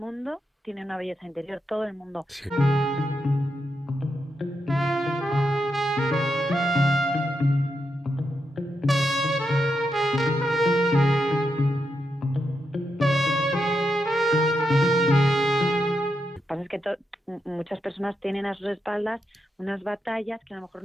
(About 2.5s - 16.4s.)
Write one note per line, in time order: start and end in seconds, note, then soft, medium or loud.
2.58 2.81 C#3 medium
2.58 3.08 G#4 medium
2.98 3.21 D#3 medium
3.25 3.48 C#3 medium
3.89 4.01 C3 medium
4.02 4.25 D#3 medium
4.41 4.64 F3 medium
4.68 4.91 C#3 medium
4.68 5.17 F4 medium
5.07 5.30 D#3 medium
5.21 5.69 G#4 medium
5.32 5.55 C#3 medium
5.73 6.00 G#4 medium
5.97 6.09 C3 medium
5.97 6.11 A#4 medium
6.11 6.34 D#3 medium
6.11 6.54 C#5 medium
6.50 6.73 F3 medium
6.50 7.29 F5 medium
6.75 6.98 C#3 medium
7.15 7.38 D#3 medium
7.40 7.64 C#3 medium
8.06 8.17 C3 medium
8.19 8.42 D#3 medium
8.57 8.81 F3 medium
8.84 9.07 C#3 medium
8.89 9.35 C#5 loud
9.24 9.47 D#3 medium
9.40 9.86 A#4 medium
9.49 9.72 C#3 medium
9.93 10.15 G#4 medium
10.13 10.25 C3 medium
10.18 10.29 A#4 medium
10.26 10.50 D#3 medium
10.41 10.96 A#4 medium
10.66 10.89 F3 medium
10.92 11.15 C#3 medium
10.92 11.46 G#4 medium
11.31 11.54 D#3 medium
11.58 11.81 C#3 medium
12.22 12.34 C3 medium
12.36 12.59 D#3 medium
12.74 12.98 F3 medium
13.00 13.23 C#3 medium
13.00 13.56 C#5 loud
13.26 13.50 D#3 medium
13.53 13.76 F3 medium
13.53 14.05 G#4 medium
14.06 14.54 A#4 medium
14.32 14.55 D#3 medium
14.60 15.13 A#4 medium
14.70 14.81 C#3 medium
14.82 15.06 F3 medium
15.08 15.31 C#3 medium
15.08 16.14 G#4 medium
15.61 15.84 F3 medium